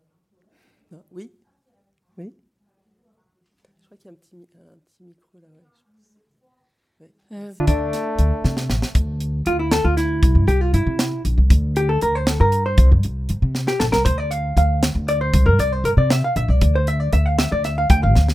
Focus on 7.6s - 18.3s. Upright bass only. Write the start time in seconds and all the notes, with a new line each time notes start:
7.68 D2
8.19 D2
8.45 C3
8.70 A1
8.95 D2
9.46 D2
9.85 D2
10.23 C2
10.35 G2
10.47 C2
10.73 G2
10.87 C3
11.25 A#1
11.38 C2
11.51 D2
12.02 D2
12.40 G2
12.78 C2
12.92 G2
13.04 C2
13.30 G2
13.42 C3
13.81 A#1
13.93 C2
14.06 D2
14.57 D2
14.95 D2
15.34 C2
15.46 G2
15.59 C2
15.84 G2
15.97 C3
16.36 A#1
16.48 C2
16.62 D2
17.13 D2
17.52 D2
17.90 D2
18.04 A1
18.16 D2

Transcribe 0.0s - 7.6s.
Oui? Oui? Crois qu'il y a un petit, un petit micro là, ouais, je pense.